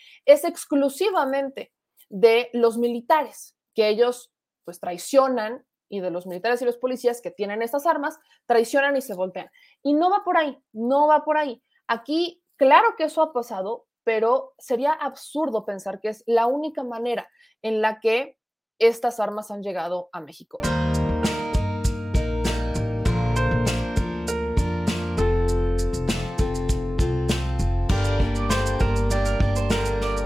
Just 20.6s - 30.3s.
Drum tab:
CC |----------------|----------------|----------------|x---------------|
SH |x-x-x-x-x-x-x-x-|x-x-x-x-x-x-x-x-|x-xxx-xxx-x-x-x-|-x-xxxxxxx-xxx-x|
SD |----o-------o---|----o-------o---|----o-------o---|----o-------o-o-|
BD |------o-o-o-----|o-----o---o-----|------o-o-o-----|o-o---o---o-----|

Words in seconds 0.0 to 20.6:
es exclusivamente de los militares, que ellos pues traicionan y de los militares y los policías que tienen estas armas, traicionan y se voltean. Y no va por ahí, no va por ahí. Aquí, claro que eso ha pasado, pero sería absurdo pensar que es la única manera en la que estas armas han llegado a México.